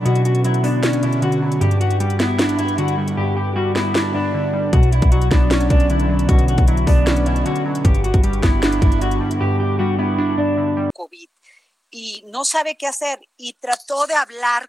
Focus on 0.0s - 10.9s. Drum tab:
HH |xxxxxxo-xxxxxx-x|xxxxxxx-xxxxxx-x|----------------|xxxxxxx-xxxxxx-x|
SD |--------o-------|------o-o-------|------o-o-------|------o-o-------|
BD |----------------|----------------|----------------|o--o--o---o-----|

HH |xxxxxxo-xxxxxx-x|xxxxxxx-xxxxxx-x|----------------|
SD |--------o-------|------o-o-------|----------------|
BD |o--o--o---------|o--o--o---o-----|----------------|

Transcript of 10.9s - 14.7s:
COVID y no sabe qué hacer y trató de hablar